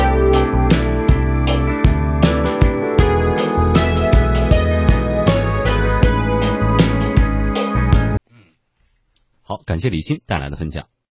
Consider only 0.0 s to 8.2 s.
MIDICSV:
0, 0, Header, 1, 7, 480
1, 0, Start_track
1, 0, Key_signature, 4, "major"
1, 0, Tempo, 760456
1, 1888, Time_signature, 4, 2, 24, 8
1, 5159, End_track
2, 0, Start_track
2, 0, Title_t, "Analog synth pad"
2, 0, Program_c, 0, 89
2, 0, Note_on_c, 0, 69, 79
2, 0, Note_on_c, 0, 86, 89
2, 1864, Note_off_c, 0, 86, 0
2, 1866, Note_off_c, 0, 69, 0
2, 1889, Note_on_c, 0, 68, 80
2, 1889, Note_on_c, 0, 80, 77
2, 1892, Note_on_c, 0, 87, 95
2, 3790, Note_off_c, 0, 80, 0
2, 3805, Note_on_c, 0, 83, 77
2, 3807, Note_on_c, 0, 73, 77
2, 5159, Note_off_c, 0, 68, 0
2, 5159, Note_off_c, 0, 73, 0
2, 5159, Note_off_c, 0, 83, 0
2, 5159, Note_off_c, 0, 87, 0
2, 5159, End_track
3, 0, Start_track
3, 0, Title_t, "Synth keys"
3, 0, Program_c, 1, 88
3, 0, Note_on_c, 1, 67, 80
3, 420, Note_off_c, 1, 67, 0
3, 1891, Note_on_c, 1, 68, 99
3, 2369, Note_on_c, 1, 76, 110
3, 2384, Note_off_c, 1, 68, 0
3, 2849, Note_on_c, 1, 75, 97
3, 2863, Note_off_c, 1, 76, 0
3, 3329, Note_on_c, 1, 73, 100
3, 3343, Note_off_c, 1, 75, 0
3, 3552, Note_off_c, 1, 73, 0
3, 3568, Note_on_c, 1, 71, 91
3, 3791, Note_off_c, 1, 71, 0
3, 3810, Note_on_c, 1, 71, 92
3, 4264, Note_off_c, 1, 71, 0
3, 5159, End_track
4, 0, Start_track
4, 0, Title_t, "Tine electric piano"
4, 0, Program_c, 2, 4
4, 0, Control_c, 2, 64, 127
4, 0, Note_on_c, 2, 62, 67
4, 0, Note_on_c, 2, 64, 62
4, 0, Note_on_c, 2, 67, 59
4, 0, Note_on_c, 2, 69, 70
4, 1387, Note_off_c, 2, 67, 0
4, 1392, Note_off_c, 2, 69, 0
4, 1408, Note_on_c, 2, 74, 67
4, 1411, Note_on_c, 2, 71, 56
4, 1533, Note_off_c, 2, 74, 0
4, 1535, Note_off_c, 2, 71, 0
4, 1543, Note_on_c, 2, 71, 67
4, 1547, Note_on_c, 2, 67, 57
4, 1618, Note_off_c, 2, 62, 0
4, 1622, Note_off_c, 2, 64, 0
4, 1770, Note_off_c, 2, 71, 0
4, 1772, Note_off_c, 2, 67, 0
4, 1781, Note_on_c, 2, 69, 68
4, 1784, Note_on_c, 2, 66, 58
4, 1878, Note_on_c, 2, 51, 64
4, 1881, Note_off_c, 2, 66, 0
4, 1889, Note_on_c, 2, 66, 59
4, 1895, Control_c, 2, 64, 0
4, 1896, Note_on_c, 2, 68, 64
4, 1908, Note_on_c, 2, 71, 68
4, 2006, Control_c, 2, 64, 127
4, 2009, Note_off_c, 2, 69, 0
4, 3778, Note_off_c, 2, 51, 0
4, 3784, Note_off_c, 2, 66, 0
4, 3787, Note_off_c, 2, 68, 0
4, 3793, Note_off_c, 2, 71, 0
4, 3796, Note_on_c, 2, 61, 66
4, 3805, Note_on_c, 2, 63, 59
4, 3816, Control_c, 2, 64, 0
4, 3818, Note_on_c, 2, 68, 63
4, 3826, Note_on_c, 2, 71, 65
4, 3924, Control_c, 2, 64, 127
4, 5159, Note_off_c, 2, 61, 0
4, 5159, Note_off_c, 2, 63, 0
4, 5159, Note_off_c, 2, 68, 0
4, 5159, Note_off_c, 2, 71, 0
4, 5159, End_track
5, 0, Start_track
5, 0, Title_t, "Clean electric guitar"
5, 0, Program_c, 3, 27
5, 0, Note_on_c, 3, 48, 73
5, 0, Note_on_c, 3, 57, 83
5, 0, Note_on_c, 3, 62, 83
5, 0, Note_on_c, 3, 64, 81
5, 197, Note_off_c, 3, 48, 0
5, 205, Note_on_c, 3, 48, 63
5, 206, Note_off_c, 3, 57, 0
5, 209, Note_off_c, 3, 62, 0
5, 212, Note_off_c, 3, 64, 0
5, 215, Note_on_c, 3, 57, 65
5, 223, Note_on_c, 3, 62, 61
5, 228, Note_on_c, 3, 64, 62
5, 442, Note_off_c, 3, 57, 0
5, 446, Note_off_c, 3, 48, 0
5, 447, Note_off_c, 3, 62, 0
5, 449, Note_on_c, 3, 57, 89
5, 452, Note_off_c, 3, 64, 0
5, 454, Note_on_c, 3, 62, 86
5, 460, Note_on_c, 3, 64, 90
5, 680, Note_on_c, 3, 48, 63
5, 685, Note_off_c, 3, 57, 0
5, 689, Note_off_c, 3, 62, 0
5, 692, Note_on_c, 3, 57, 74
5, 694, Note_off_c, 3, 64, 0
5, 697, Note_on_c, 3, 62, 76
5, 704, Note_on_c, 3, 64, 83
5, 1048, Note_off_c, 3, 64, 0
5, 1056, Note_off_c, 3, 48, 0
5, 1056, Note_on_c, 3, 64, 72
5, 1062, Note_off_c, 3, 57, 0
5, 1062, Note_off_c, 3, 62, 0
5, 1070, Note_on_c, 3, 62, 58
5, 1081, Note_on_c, 3, 57, 59
5, 1162, Note_on_c, 3, 48, 66
5, 1166, Note_off_c, 3, 57, 0
5, 1166, Note_off_c, 3, 64, 0
5, 1173, Note_off_c, 3, 62, 0
5, 1173, Note_on_c, 3, 57, 77
5, 1180, Note_on_c, 3, 62, 69
5, 1188, Note_on_c, 3, 64, 73
5, 1397, Note_off_c, 3, 48, 0
5, 1403, Note_off_c, 3, 57, 0
5, 1404, Note_on_c, 3, 48, 94
5, 1408, Note_off_c, 3, 62, 0
5, 1411, Note_on_c, 3, 57, 91
5, 1414, Note_off_c, 3, 64, 0
5, 1416, Note_on_c, 3, 62, 94
5, 1421, Note_on_c, 3, 64, 92
5, 1529, Note_off_c, 3, 64, 0
5, 1537, Note_on_c, 3, 64, 69
5, 1538, Note_off_c, 3, 48, 0
5, 1541, Note_off_c, 3, 57, 0
5, 1542, Note_off_c, 3, 62, 0
5, 1549, Note_on_c, 3, 62, 60
5, 1561, Note_on_c, 3, 57, 52
5, 1645, Note_on_c, 3, 48, 67
5, 1646, Note_off_c, 3, 64, 0
5, 1647, Note_off_c, 3, 57, 0
5, 1653, Note_off_c, 3, 62, 0
5, 1654, Note_on_c, 3, 57, 71
5, 1664, Note_on_c, 3, 62, 73
5, 1671, Note_on_c, 3, 64, 80
5, 1773, Note_off_c, 3, 64, 0
5, 1779, Note_off_c, 3, 48, 0
5, 1781, Note_on_c, 3, 64, 54
5, 1783, Note_off_c, 3, 57, 0
5, 1785, Note_off_c, 3, 62, 0
5, 1793, Note_on_c, 3, 62, 50
5, 1802, Note_on_c, 3, 57, 42
5, 1885, Note_on_c, 3, 52, 81
5, 1888, Note_off_c, 3, 64, 0
5, 1891, Note_off_c, 3, 57, 0
5, 1893, Note_on_c, 3, 56, 79
5, 1894, Note_off_c, 3, 62, 0
5, 1897, Note_on_c, 3, 59, 89
5, 1902, Note_on_c, 3, 63, 82
5, 2114, Note_off_c, 3, 52, 0
5, 2122, Note_on_c, 3, 52, 63
5, 2123, Note_off_c, 3, 56, 0
5, 2131, Note_off_c, 3, 59, 0
5, 2131, Note_on_c, 3, 56, 60
5, 2135, Note_off_c, 3, 63, 0
5, 2139, Note_on_c, 3, 59, 64
5, 2145, Note_on_c, 3, 63, 65
5, 2355, Note_off_c, 3, 52, 0
5, 2360, Note_off_c, 3, 56, 0
5, 2362, Note_on_c, 3, 52, 84
5, 2367, Note_off_c, 3, 59, 0
5, 2368, Note_on_c, 3, 56, 86
5, 2375, Note_on_c, 3, 59, 97
5, 2377, Note_off_c, 3, 63, 0
5, 2592, Note_off_c, 3, 52, 0
5, 2599, Note_on_c, 3, 52, 61
5, 2604, Note_off_c, 3, 56, 0
5, 2611, Note_off_c, 3, 59, 0
5, 2612, Note_on_c, 3, 56, 58
5, 2618, Note_on_c, 3, 59, 70
5, 2973, Note_on_c, 3, 63, 58
5, 2976, Note_off_c, 3, 52, 0
5, 2978, Note_off_c, 3, 59, 0
5, 2982, Note_off_c, 3, 56, 0
5, 2985, Note_on_c, 3, 59, 55
5, 2996, Note_on_c, 3, 56, 49
5, 3077, Note_on_c, 3, 52, 63
5, 3080, Note_off_c, 3, 56, 0
5, 3085, Note_off_c, 3, 63, 0
5, 3087, Note_off_c, 3, 59, 0
5, 3087, Note_on_c, 3, 56, 62
5, 3094, Note_on_c, 3, 59, 67
5, 3104, Note_on_c, 3, 63, 73
5, 3315, Note_off_c, 3, 52, 0
5, 3322, Note_on_c, 3, 52, 76
5, 3323, Note_off_c, 3, 56, 0
5, 3327, Note_off_c, 3, 59, 0
5, 3330, Note_off_c, 3, 63, 0
5, 3330, Note_on_c, 3, 56, 78
5, 3334, Note_on_c, 3, 59, 79
5, 3338, Note_on_c, 3, 63, 80
5, 3442, Note_off_c, 3, 63, 0
5, 3450, Note_on_c, 3, 63, 57
5, 3456, Note_off_c, 3, 59, 0
5, 3457, Note_off_c, 3, 52, 0
5, 3461, Note_off_c, 3, 56, 0
5, 3463, Note_on_c, 3, 59, 53
5, 3472, Note_on_c, 3, 56, 46
5, 3563, Note_off_c, 3, 63, 0
5, 3563, Note_on_c, 3, 52, 63
5, 3564, Note_off_c, 3, 56, 0
5, 3570, Note_off_c, 3, 59, 0
5, 3571, Note_on_c, 3, 56, 59
5, 3579, Note_on_c, 3, 59, 67
5, 3584, Note_on_c, 3, 63, 70
5, 3683, Note_off_c, 3, 63, 0
5, 3691, Note_on_c, 3, 63, 54
5, 3698, Note_off_c, 3, 52, 0
5, 3698, Note_off_c, 3, 59, 0
5, 3702, Note_off_c, 3, 56, 0
5, 3706, Note_on_c, 3, 59, 50
5, 3716, Note_on_c, 3, 56, 48
5, 3800, Note_on_c, 3, 45, 71
5, 3802, Note_off_c, 3, 56, 0
5, 3803, Note_off_c, 3, 63, 0
5, 3809, Note_on_c, 3, 56, 80
5, 3811, Note_off_c, 3, 59, 0
5, 3815, Note_on_c, 3, 61, 84
5, 3818, Note_on_c, 3, 63, 86
5, 4032, Note_off_c, 3, 45, 0
5, 4040, Note_on_c, 3, 45, 58
5, 4043, Note_off_c, 3, 56, 0
5, 4049, Note_off_c, 3, 61, 0
5, 4050, Note_on_c, 3, 56, 64
5, 4053, Note_off_c, 3, 63, 0
5, 4057, Note_on_c, 3, 61, 56
5, 4064, Note_on_c, 3, 63, 62
5, 4274, Note_off_c, 3, 45, 0
5, 4280, Note_off_c, 3, 56, 0
5, 4282, Note_on_c, 3, 45, 83
5, 4287, Note_off_c, 3, 61, 0
5, 4288, Note_on_c, 3, 56, 82
5, 4290, Note_off_c, 3, 63, 0
5, 4294, Note_on_c, 3, 61, 85
5, 4298, Note_on_c, 3, 63, 91
5, 4522, Note_off_c, 3, 56, 0
5, 4525, Note_off_c, 3, 45, 0
5, 4529, Note_off_c, 3, 61, 0
5, 4529, Note_on_c, 3, 56, 71
5, 4533, Note_off_c, 3, 63, 0
5, 4536, Note_on_c, 3, 61, 77
5, 4544, Note_on_c, 3, 63, 75
5, 4889, Note_off_c, 3, 63, 0
5, 4896, Note_on_c, 3, 63, 60
5, 4900, Note_off_c, 3, 56, 0
5, 4901, Note_off_c, 3, 61, 0
5, 4908, Note_on_c, 3, 61, 62
5, 4918, Note_on_c, 3, 56, 56
5, 5002, Note_off_c, 3, 56, 0
5, 5003, Note_on_c, 3, 45, 69
5, 5006, Note_off_c, 3, 63, 0
5, 5010, Note_off_c, 3, 61, 0
5, 5010, Note_on_c, 3, 56, 76
5, 5018, Note_on_c, 3, 61, 71
5, 5024, Note_on_c, 3, 63, 77
5, 5159, Note_off_c, 3, 45, 0
5, 5159, Note_off_c, 3, 56, 0
5, 5159, Note_off_c, 3, 61, 0
5, 5159, Note_off_c, 3, 63, 0
5, 5159, End_track
6, 0, Start_track
6, 0, Title_t, "Picked electric bass"
6, 0, Program_c, 4, 34
6, 0, Note_on_c, 4, 36, 88
6, 265, Note_off_c, 4, 36, 0
6, 337, Note_on_c, 4, 35, 81
6, 616, Note_off_c, 4, 35, 0
6, 687, Note_on_c, 4, 36, 95
6, 1072, Note_off_c, 4, 36, 0
6, 1165, Note_on_c, 4, 38, 89
6, 1550, Note_off_c, 4, 38, 0
6, 1885, Note_on_c, 4, 28, 92
6, 2078, Note_off_c, 4, 28, 0
6, 2257, Note_on_c, 4, 28, 97
6, 2537, Note_off_c, 4, 28, 0
6, 2610, Note_on_c, 4, 35, 98
6, 2801, Note_off_c, 4, 35, 0
6, 2847, Note_on_c, 4, 40, 90
6, 3083, Note_off_c, 4, 40, 0
6, 3083, Note_on_c, 4, 35, 90
6, 3277, Note_off_c, 4, 35, 0
6, 3322, Note_on_c, 4, 32, 83
6, 3517, Note_off_c, 4, 32, 0
6, 3565, Note_on_c, 4, 32, 103
6, 3759, Note_off_c, 4, 32, 0
6, 3806, Note_on_c, 4, 33, 92
6, 4104, Note_off_c, 4, 33, 0
6, 4177, Note_on_c, 4, 33, 82
6, 4456, Note_off_c, 4, 33, 0
6, 4526, Note_on_c, 4, 32, 91
6, 4719, Note_off_c, 4, 32, 0
6, 4892, Note_on_c, 4, 35, 80
6, 4981, Note_off_c, 4, 35, 0
6, 5003, Note_on_c, 4, 33, 88
6, 5111, Note_off_c, 4, 33, 0
6, 5138, Note_on_c, 4, 32, 84
6, 5159, Note_off_c, 4, 32, 0
6, 5159, End_track
7, 0, Start_track
7, 0, Title_t, "Drums"
7, 211, Note_on_c, 9, 42, 70
7, 274, Note_off_c, 9, 42, 0
7, 444, Note_on_c, 9, 42, 100
7, 449, Note_on_c, 9, 38, 118
7, 508, Note_off_c, 9, 42, 0
7, 513, Note_off_c, 9, 38, 0
7, 684, Note_on_c, 9, 42, 68
7, 688, Note_on_c, 9, 36, 83
7, 747, Note_off_c, 9, 42, 0
7, 751, Note_off_c, 9, 36, 0
7, 930, Note_on_c, 9, 42, 93
7, 993, Note_off_c, 9, 42, 0
7, 1165, Note_on_c, 9, 36, 90
7, 1175, Note_on_c, 9, 42, 62
7, 1228, Note_off_c, 9, 36, 0
7, 1238, Note_off_c, 9, 42, 0
7, 1405, Note_on_c, 9, 42, 99
7, 1410, Note_on_c, 9, 38, 108
7, 1468, Note_off_c, 9, 42, 0
7, 1473, Note_off_c, 9, 38, 0
7, 1543, Note_on_c, 9, 38, 33
7, 1606, Note_off_c, 9, 38, 0
7, 1649, Note_on_c, 9, 42, 62
7, 1652, Note_on_c, 9, 36, 93
7, 1712, Note_off_c, 9, 42, 0
7, 1715, Note_off_c, 9, 36, 0
7, 1884, Note_on_c, 9, 42, 76
7, 1886, Note_on_c, 9, 36, 111
7, 1947, Note_off_c, 9, 42, 0
7, 1949, Note_off_c, 9, 36, 0
7, 2132, Note_on_c, 9, 42, 72
7, 2195, Note_off_c, 9, 42, 0
7, 2366, Note_on_c, 9, 42, 96
7, 2371, Note_on_c, 9, 38, 116
7, 2429, Note_off_c, 9, 42, 0
7, 2434, Note_off_c, 9, 38, 0
7, 2502, Note_on_c, 9, 42, 48
7, 2565, Note_off_c, 9, 42, 0
7, 2604, Note_on_c, 9, 42, 70
7, 2608, Note_on_c, 9, 36, 83
7, 2667, Note_off_c, 9, 42, 0
7, 2671, Note_off_c, 9, 36, 0
7, 2744, Note_on_c, 9, 42, 56
7, 2807, Note_off_c, 9, 42, 0
7, 2847, Note_on_c, 9, 36, 83
7, 2848, Note_on_c, 9, 42, 89
7, 2910, Note_off_c, 9, 36, 0
7, 2912, Note_off_c, 9, 42, 0
7, 3084, Note_on_c, 9, 36, 86
7, 3095, Note_on_c, 9, 42, 63
7, 3148, Note_off_c, 9, 36, 0
7, 3158, Note_off_c, 9, 42, 0
7, 3326, Note_on_c, 9, 42, 92
7, 3331, Note_on_c, 9, 38, 115
7, 3389, Note_off_c, 9, 42, 0
7, 3394, Note_off_c, 9, 38, 0
7, 3571, Note_on_c, 9, 42, 63
7, 3634, Note_off_c, 9, 42, 0
7, 3806, Note_on_c, 9, 36, 112
7, 3806, Note_on_c, 9, 42, 69
7, 3869, Note_off_c, 9, 36, 0
7, 3869, Note_off_c, 9, 42, 0
7, 4050, Note_on_c, 9, 42, 74
7, 4113, Note_off_c, 9, 42, 0
7, 4284, Note_on_c, 9, 42, 98
7, 4289, Note_on_c, 9, 38, 125
7, 4347, Note_off_c, 9, 42, 0
7, 4352, Note_off_c, 9, 38, 0
7, 4423, Note_on_c, 9, 42, 47
7, 4486, Note_off_c, 9, 42, 0
7, 4523, Note_on_c, 9, 42, 70
7, 4527, Note_on_c, 9, 36, 83
7, 4586, Note_off_c, 9, 42, 0
7, 4590, Note_off_c, 9, 36, 0
7, 4768, Note_on_c, 9, 42, 92
7, 4831, Note_off_c, 9, 42, 0
7, 5003, Note_on_c, 9, 36, 78
7, 5013, Note_on_c, 9, 42, 69
7, 5066, Note_off_c, 9, 36, 0
7, 5076, Note_off_c, 9, 42, 0
7, 5159, End_track
0, 0, End_of_file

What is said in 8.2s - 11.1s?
嗯，好，感谢李欣带来的分享。